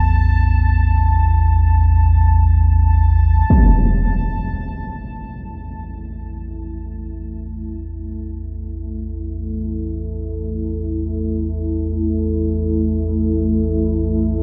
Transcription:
Already playing: A1 E2 A5
3.50 A1 E2 A3, impact
4.05 E4
7.72 A4

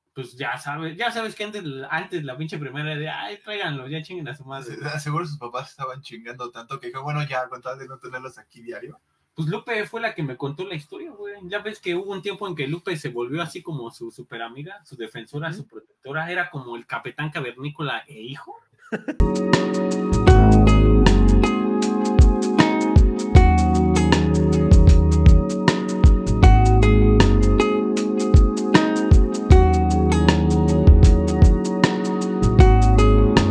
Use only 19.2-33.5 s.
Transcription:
Already playing: F#3 A#3 C#4 D#4 E4 F#4 G#4 C#5 A#5 D#6
19.35 shaker
19.53 cross-stick, closed hi-hat, shaker
19.74 shaker
19.91 shaker
20.12 A1, shaker
20.27 G#1 G#3 A#3 C4 D#4 F#4 C5 G#5, kick, closed hi-hat, shaker
20.52 shaker
20.65 G#3 A#3 C4 D#4 F#4 G#4, shaker
20.85 G#3 A#3 C4 D#4 G#4
21.05 F#1, cross-stick, closed hi-hat, shaker
21.28 shaker
21.44 G#4, shaker
21.82 closed hi-hat, shaker
22.05 shaker
22.19 kick, shaker
22.42 shaker
22.59 D#4, cross-stick, closed hi-hat, shaker
22.81 shaker
22.96 kick, shaker
23.19 shaker
23.34 D#2 F#3 A#3 C#4 D#4 F#4 C#5 A#5 D#6, kick, closed hi-hat, shaker
23.58 shaker
23.72 F#3 A#3 C#4 D#4 F#4, shaker
23.96 F#3 A#3 C#4 D#4 G#4, shaker
24.12 cross-stick, closed hi-hat, shaker
24.35 shaker
24.53 shaker
24.71 D#2, kick, shaker
24.87 kick, closed hi-hat, shaker
25.12 shaker
25.26 kick, shaker
25.50 shaker
25.68 cross-stick, closed hi-hat, shaker
25.89 shaker
26.04 kick, shaker
26.27 A1, shaker
26.41 G#1 G#3 A#3 C4 D#4 F#4 C5 G#5, kick, closed hi-hat, shaker
26.66 shaker
26.80 G#3 A#3 C4 D#4 G#4, shaker
27.01 G#3 A#3 C4 D#4 G#4
27.20 F#1, cross-stick, closed hi-hat, shaker
27.43 shaker
27.60 G#4, shaker
27.97 closed hi-hat, shaker
28.20 shaker
28.34 kick, shaker
28.57 shaker
28.74 D#4, cross-stick, closed hi-hat, shaker
28.96 shaker
29.11 kick, shaker
29.34 shaker
29.50 D#2 F#3 A#3 C#4 D#4 F#4 C#5 A#5 D#6, kick, closed hi-hat, shaker
29.73 shaker
29.89 F#3 A#3 C#4 D#4 G#4, shaker
30.11 A#3 C#4 D#4 E4 G#4
30.17 F#3
30.29 cross-stick, closed hi-hat, shaker
30.51 shaker
30.68 shaker
30.87 D#2, kick
31.03 kick, closed hi-hat, shaker
31.28 shaker
31.42 kick, shaker
31.65 shaker
31.84 cross-stick, closed hi-hat, shaker
32.05 shaker
32.22 shaker
32.42 A1, shaker
32.58 G#1 G#3 A#3 C4 F#4 C5 G#5, kick, closed hi-hat, shaker
32.62 D#4 F#4
32.82 shaker
32.96 G#3 A#3 C4 D#4 G#4, shaker
33.20 G#3 A#3 C4 D#4 F4
33.30 F#4
33.36 F#1, cross-stick, closed hi-hat, shaker

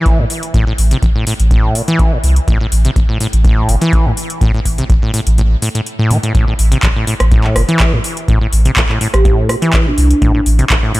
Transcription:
Already playing: E3
0.06 kick, closed hi-hat
0.19 A2
0.30 open hi-hat
0.43 closed hi-hat
0.54 A1 A2, kick, closed hi-hat
0.67 A2
0.78 A1, open hi-hat
0.91 C3, closed hi-hat
1.03 A1, kick, closed hi-hat
1.15 A2
1.27 A2, open hi-hat
1.40 A1, closed hi-hat
1.51 A2, kick, closed hi-hat
1.75 A#2, open hi-hat
1.88 E3, closed hi-hat
1.99 kick, closed hi-hat
2.12 A2
2.23 C2, open hi-hat
2.36 closed hi-hat
2.48 A1 A2, kick, closed hi-hat
2.61 A2
2.72 A1, open hi-hat
2.85 C3, closed hi-hat
2.96 A1, kick, closed hi-hat
3.09 A2
3.20 A2, open hi-hat
3.33 A1, closed hi-hat
3.44 A2, kick, closed hi-hat
3.69 G1 A#2, open hi-hat
3.81 E3, closed hi-hat
3.93 kick, closed hi-hat
4.06 A2
4.17 open hi-hat
4.30 closed hi-hat
4.41 A1 A2, kick, closed hi-hat
4.54 A2
4.65 A1, kick, open hi-hat
4.78 C3, closed hi-hat
4.90 A1, kick, closed hi-hat
5.02 A2
5.14 A2, open hi-hat
5.27 A1, closed hi-hat
5.38 A2, closed hi-hat
5.62 A2, open hi-hat
5.75 A2, closed hi-hat
5.86 closed hi-hat
5.99 A2
6.11 A2 E3, open hi-hat
6.23 A2, closed hi-hat
6.35 A1 A2, kick, closed hi-hat
6.48 A2
6.59 A1, open hi-hat
6.72 C3, closed hi-hat
6.83 A1, kick, clap, closed hi-hat
6.96 A2
7.07 A2, open hi-hat
7.20 A1, cross-stick, closed hi-hat
7.32 A2, kick, closed hi-hat
7.44 clap
7.56 G1 A#2, cross-stick, open hi-hat
7.69 E3, closed hi-hat
7.80 kick, clap, closed hi-hat
7.93 A2
8.04 open hi-hat
8.17 closed hi-hat
8.28 A1 A2, kick, closed hi-hat
8.41 A2
8.53 A1, open hi-hat
8.65 C3, closed hi-hat
8.76 A1, kick, clap, closed hi-hat
8.89 A2, clap
9.01 A2, open hi-hat
9.14 A1 G4, cross-stick, closed hi-hat
9.25 A2, kick, closed hi-hat
9.49 A#2, cross-stick, open hi-hat
9.62 E3, closed hi-hat
9.73 kick, clap, closed hi-hat
9.86 A2 D4
9.98 C2, open hi-hat
10.11 closed hi-hat
10.22 A1 A2, kick, closed hi-hat
10.35 A2
10.46 A1, open hi-hat
10.59 C3, closed hi-hat
10.70 A1, kick, clap, closed hi-hat
10.83 A2
10.94 A2, open hi-hat

